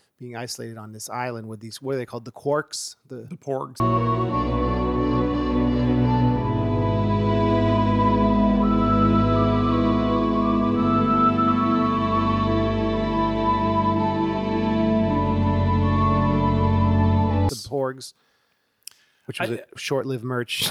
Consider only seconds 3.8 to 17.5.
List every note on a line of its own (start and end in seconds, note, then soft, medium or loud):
3.80 4.18 A#1 medium
3.80 4.19 A#2 medium
3.80 6.20 F#3 medium
3.80 3.97 F#3 soft
3.80 4.31 E4 medium
3.80 3.97 F#4 soft
3.80 3.97 C#5 soft
3.80 5.69 C#6 medium
3.96 4.14 E3 soft
3.96 4.13 E4 soft
3.96 4.14 A#4 medium
4.14 4.31 F#3 soft
4.14 4.31 F#4 soft
4.14 4.31 C#5 soft
4.30 5.22 B1 medium
4.30 5.22 B2 medium
4.30 4.46 D3 soft
4.30 4.46 D4 soft
4.30 6.20 D4 medium
4.30 4.47 D5 medium
4.48 4.65 F#3 soft
4.48 4.65 B3 soft
4.48 4.65 B4 soft
4.65 4.82 D3 soft
4.65 4.83 D4 soft
4.65 4.82 D5 soft
4.82 5.00 F#3 medium
4.82 5.00 B3 medium
4.82 4.99 B4 medium
4.99 5.15 D3 medium
4.99 5.16 D4 soft
4.99 5.16 D5 medium
5.17 5.34 F#3 medium
5.17 5.35 B3 medium
5.17 5.35 B4 medium
5.33 6.26 B1 medium
5.33 6.26 B2 medium
5.33 5.51 D3 medium
5.33 5.52 D4 medium
5.33 5.52 D5 medium
5.51 5.69 F#3 soft
5.51 5.70 B3 medium
5.51 5.69 B4 soft
5.68 5.85 D3 medium
5.68 5.86 D4 medium
5.68 5.84 D5 soft
5.85 6.04 F#3 medium
5.85 6.03 B3 medium
5.85 6.03 B4 soft
6.03 6.21 D3 medium
6.03 6.21 D4 medium
6.03 6.21 D5 medium
6.03 6.36 A5 medium
6.20 6.39 F#3 medium
6.20 6.39 B3 soft
6.20 6.36 B4 soft
6.37 10.73 G#1 medium
6.37 10.74 G#2 medium
6.37 8.59 G#3 medium
6.37 11.81 B3 medium
6.37 10.73 E4 medium
6.37 8.59 E4 medium
6.37 8.58 B4 medium
6.37 7.07 B5 medium
7.08 8.60 B5 medium
8.63 10.74 G#3 medium
8.63 10.74 E4 medium
8.63 10.74 B4 medium
8.63 9.36 E6 medium
9.36 9.71 D6 medium
9.71 10.42 C#6 medium
10.41 10.77 D6 medium
10.77 15.04 G1 medium
10.77 15.04 G2 medium
10.77 13.94 A3 medium
10.77 13.94 E4 medium
10.77 15.04 E4 medium
10.77 13.95 A4 medium
10.77 11.48 E6 loud
11.49 12.61 C#6 medium
11.87 15.06 A3 medium
12.92 13.98 B5 medium
13.98 15.06 A3 medium
13.98 15.06 E4 medium
13.98 15.06 A4 medium
13.98 14.71 A5 medium
15.07 17.25 F#1 medium
15.07 17.25 F#2 medium
15.07 17.49 A3 medium
15.07 17.26 A3 medium
15.07 17.49 D4 medium
15.07 17.28 D4 medium
15.07 17.25 A4 medium
15.07 15.78 B5 medium
15.83 16.19 C#6 medium
16.19 16.92 B5 medium
16.92 17.30 A5 medium
17.29 17.49 F#1 medium
17.29 17.49 F#2 medium
17.29 17.49 A3 medium
17.29 17.49 D4 medium
17.29 17.49 B4 medium
17.29 17.49 G#5 medium